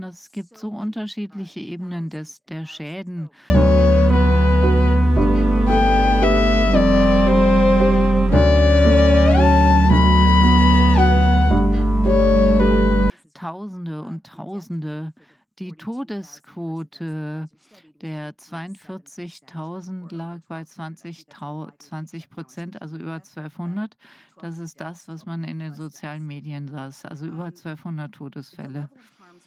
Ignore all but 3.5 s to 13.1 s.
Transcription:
X:1
M:3/4
L:1/8
Q:1/4=113
K:Bm
V:1 name="Violin"
c2 B3 z | z2 g2 e2 | d2 =c3 z | d4 a2 |
b4 f2 | z2 c2 B2 |]
V:2 name="Felt piano"
D,,2 B,2 [FB]2 | G,,2 A,2 [GB]2 | =F,,2 G,2 [G=c]2 | D,,2 A,2 [Fc]2 |
D,,2 B,2 [FB]2 | G,,2 G,2 [GA]2 |]
V:3 name="Viola"
B,6- | B,6 | =C6 | C6 |
B,6 | A,6 |]
V:4 name="Cello" clef=bass
F,6 | A,6 | G,6 | F,6- |
F,6 | G,6 |]
V:5 name="Sub bass" clef=bass
D,,6 | G,,,6 | =F,,,6 | D,,6- |
D,,6 | G,,,6 |]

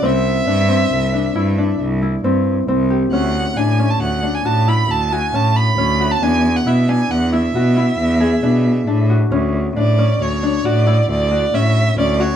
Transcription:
X:1
M:7/4
L:1/16
Q:1/4=136
K:Dlyd
V:1 name="Violin"
e16 z12 | f4 g3 a f3 g a2 b2 a2 g2 a2 b4- b a | g3 f e2 g2 f2 e16 z2 | z4 d4 c4 d4 d4 e4 d2 c2 |]
V:2 name="Harp"
=C4 D2 C4 D2 E2 D4 E2 C4 C2 =G2 | C4 D2 C4 D2 F2 E4 F2 C4 C2 F2 | D4 E2 D4 E2 F2 E4 G2 D4 D2 F2 | C4 D2 C4 D2 F2 E4 F2 C4 C2 F2 |]
V:3 name="Cello" clef=bass
=C,,4 =G,,4 C,,4 G,,4 C,,4 G,,4 C,,4 | D,,4 A,,4 D,,4 A,,4 D,,4 A,,4 D,,4 | E,,4 B,,4 E,,4 B,,4 E,,4 B,,4 A,,4 | D,,4 A,,4 D,,4 A,,4 D,,4 A,,4 D,,4 |]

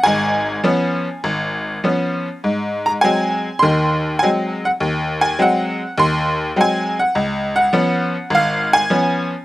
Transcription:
X:1
M:4/4
L:1/8
Q:"Swing" 1/4=102
K:Db
V:1 name="Honky-tonk piano"
a6 z2 | z b a2 c'2 a g | z a g2 c'2 a g | z g3 f a2 z |]
V:2 name="Honky-tonk piano" clef=bass
[A,,,A,,]2 [F,_CD] z A,,,2 [F,CD] z | A,,2 [G,A,C] z [E,,E,]2 [G,A,C] z | E,,2 [G,A,C] z E,,2 [G,A,C] z | D,,2 [F,_CD] z A,,,2 [F,CD] z |]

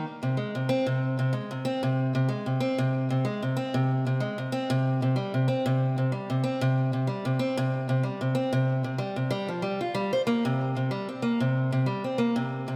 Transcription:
X:1
M:4/4
L:1/16
Q:"Swing 16ths" 1/4=94
K:Ablyd
V:1 name="Steel-string acoustic guitar" clef=bass
z C, A, C, C C,2 C, A, C, C C,2 C, A, C, | C C,2 C, A, C, C C,2 C, A, C, C C,2 C, | G, C, C C,2 C, G, C, C C,2 C, G, C, C C,- | C, C, G, C, C C,2 C, G, C, G, F, G, F G, c |
B, C,2 C, G, C B, C,2 C, G, C B, C,2 C, |]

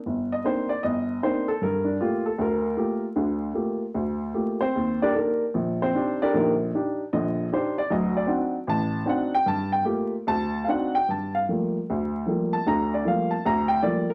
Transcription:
X:1
M:4/4
L:1/8
Q:"Swing" 1/4=153
K:Gm
V:1 name="Grand piano"
z e c d e2 c A | B D F A B3 z | z6 z [Cc]- | [Cc] [DGBd] [B,AB] z2 [Cc]2 [DGBd] |
[B,EGAB] z3 e2 c d | e d z2 a2 ^f g | a g z2 a2 [f^f] g | a f z4 z a |
b d f a b g d B |]
V:2 name="Grand piano"
G,,,2 [B,CDE] z G,,,2 [B,CDE] z | G,,2 [A,B,G] z D,,2 [A,B,FG] z | [D,,D,]2 [A,B,FG] z D,,2 [A,B,FG] z | E,,2 [DEG] z B,,,2 [DEG] z |
[B,,,D,]2 [DEG] z [B,,,D,]2 [DEG] z | [D,,^F,]2 [CDE^F] z A,,,2 [CDEF] z | G,,2 [A,B,FG] z D,,2 [CDE^F] z | G,,2 [F,G,A,B,] z D,,2 [F,G,A,B,] z |
[D,,D,]2 [F,G,A,B,] z D,,2 [F,G,A,B,] z |]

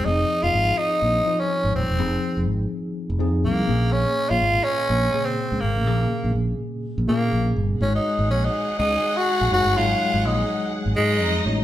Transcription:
X:1
M:4/4
L:1/16
Q:"Swing 16ths" 1/4=124
K:Abmix
V:1 name="Violin section"
z16 | z16 | z16 | z16 |
[Ag]16- | [Ag]8- [Ag]2 [Ee]6 |]
V:2 name="Tenor saxophone"
E3 F3 E4- E D3 C2- | C4 z8 B,4 | D3 F3 D4- D C3 B,2- | B,4 z6 B,4 z2 |
D E3 D E3 E3 G3 G2 | F4 E4 z2 A,4 z2 |]
V:3 name="Tine electric piano"
[F,CEA]6- [F,CEA] z3 [F,EFc]6 | [F,CEA]6- [F,CEA] z3 [F,CEA]4 [B,,B,DA]2- | [B,,B,DA]4- [B,,B,DA] z4 z [B,,D,B,A]6 | [B,,B,DA]6- [B,,B,DA] z3 [B,,B,DA]6 |
[A,EGd]6- [A,EGd] z6 z [A,EGd]2 | [G,A,Ed]6- [G,A,Ed] z6 z [A,EGd]2 |]
V:4 name="Fingered electric bass" clef=bass
F,,,2 z F,,, A,,,2 z2 B,,,2 z3 A,,, E,,, =E,,, | F,,,2 z F,,, A,,,2 z3 F,,, F,,2 C,,2 B,,,2- | B,,,2 z B,,, A,,,2 z2 B,,,2 z3 D,, A,,, =A,,, | B,,,2 z B,,, B,,,2 z3 B,,, B,,2 B,,,2 =G,,,2 |
A,,,2 z A,,, B,,,2 z2 D,,2 z3 B,,, G,,, =G,,, | A,,,2 z A,,, B,,,2 z3 A,,, A,,2 F,,2 =A,,,2 |]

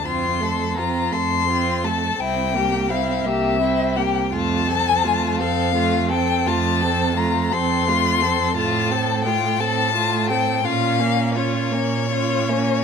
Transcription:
X:1
M:12/8
L:1/8
Q:3/8=56
K:F
V:1 name="Violin"
c'2 b c'2 a g2 f e2 g | a3 f2 g a2 b c'3 | [K:Bblyd] a2 g a2 g f2 _d4 |]
V:2 name="Violin"
F A F A F A E G E G E G | F A F A F A F A F A F A | [K:Bblyd] F A F A F A F _D F D F D |]
V:3 name="Viola"
C A, C A, C A, C B, C B, C B, | A, C A, C A, C A, C A, C A, C | [K:Bblyd] A, C A, C A, C _D B, D B, D B, |]
V:4 name="Cello" clef=bass
F,,3 F,,3 C,,3 C,,3 | F,,3 F,,3 F,,3 F,,3 | [K:Bblyd] A,,3 A,,3 B,,3 B,,3 |]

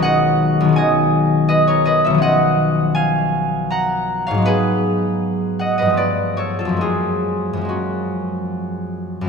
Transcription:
X:1
M:3/4
L:1/16
Q:1/4=80
K:F#
V:1 name="Harp"
[FGBcdf]4 [dg]4 [Bd] [Ac] [Bd] [c=e] | [df]4 [eg]4 [fa]3 [ce] | [GB]6 [df] [Bd] [B=d]2 [=Ac] [=FA] | [EG]4 [CF]8 |]
V:2 name="Harp" clef=bass
[B,,,D,F,G,C]4 [B,,,D,G,C]8 | [B,,,D,E,C]12 | [G,,F,G,B,]8 [=G,,=F,=A,B,]4 | [F,,E,G,A,]4 [F,,E,G,A,]8 |]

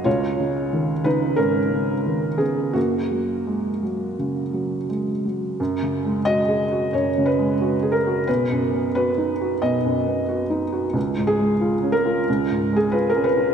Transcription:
X:1
M:4/4
L:1/16
Q:1/4=90
K:F#
V:1 name="Felt piano"
[Ec]6 [DB]2 [CA]6 [B,G]2 | [A,F]12 z4 | z4 d4 c2 B4 A2 | B4 B4 d6 z2 |
z2 G4 A4- A G B A B2 |]
V:2 name="Felt piano" clef=bass
C,,2 C,2 D,2 C,2 G,,2 C,2 D,2 C,2 | F,,2 F,2 G,2 F,2 C,2 F,2 G,2 F,2 | (3F,,2 C,2 G,2 (3F2 G2 F2 (3F,,2 C,2 G,2 (3F2 G2 F2 | (3B,,,2 F,,2 B,2 (3F2 D2 F2 (3B,,,2 F,,2 B,2 (3F2 D2 F2 |
(3C,,2 G,,2 G,2 (3E2 C2 E2 (3C,,2 G,,2 G,2 (3E2 C2 E2 |]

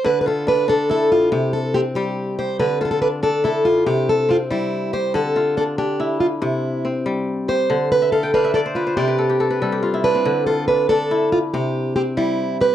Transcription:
X:1
M:12/8
L:1/16
Q:3/8=94
K:Ddor
V:1 name="Steel-string acoustic guitar"
B3/2 B/2 A2 B2 A2 A2 F2 G2 A2 G2 G4 c2 | B2 A/2 A/2 A B2 A2 A2 F2 G2 A2 F2 E4 c2 | A4 A2 G4 F2 E4- E/2 z4 z3/2 c2- | c2 B2 A2 B2 A2 F2 G8 z2 B2- |
B2 A2 B2 A4 F2 G4 G2 E4 B2 |]
V:2 name="Kora"
z2 F2 D4 E6 z2 C6 G2- | G2 F2 D4 E6 z2 C6 G2- | G2 F2 D4 E6 z2 C6 G2- | G2 z e f g f e d c B c d B A G A B A G F E D C- |
C z F2 D4 E6 z2 C6 G2 |]
V:3 name="Kora" clef=bass
D,4 z2 D4 z2 C,4 z2 G,4 z2 | D,4 z2 D4 z2 C,4 z2 G,4 z2 | D,4 z2 D4 z2 C,4 z2 G,4 z2 | D,4 z2 D4 z2 C,4 z2 G,4 z2 |
D,4 z2 D4 z2 C,4 z2 G,4 z2 |]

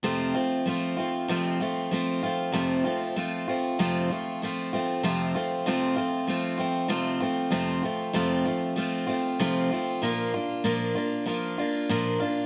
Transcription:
X:1
M:4/4
L:1/8
Q:1/4=96
K:F
V:1 name="Steel-string acoustic guitar"
[F,,C,F,A,CF] [F,A,CF] [F,A,CF] [F,A,CF] [F,,C,F,A,CF] [F,A,CF] [F,A,CF] [F,A,CF] | [F,,C,F,A,CF] [F,A,CF] [F,A,CF] [F,A,CF] [F,,C,F,A,CF] [F,A,CF] [F,A,CF] [F,A,CF] | [F,,C,F,A,CF] [F,A,CF] [F,,C,F,A,CF] [F,A,CF] [F,A,CF] [F,A,CF] [F,,C,F,A,CF] [F,A,CF] | [F,,C,F,A,CF] [F,A,CF] [F,,C,F,A,CF] [F,A,CF] [F,A,CF] [F,A,CF] [F,,C,F,A,CF] [F,A,CF] |
[B,,F,B,DF] [B,DF] [B,,F,B,DF] [B,DF] [F,B,DF] [B,DF] [B,,F,B,DF] [B,DF] |]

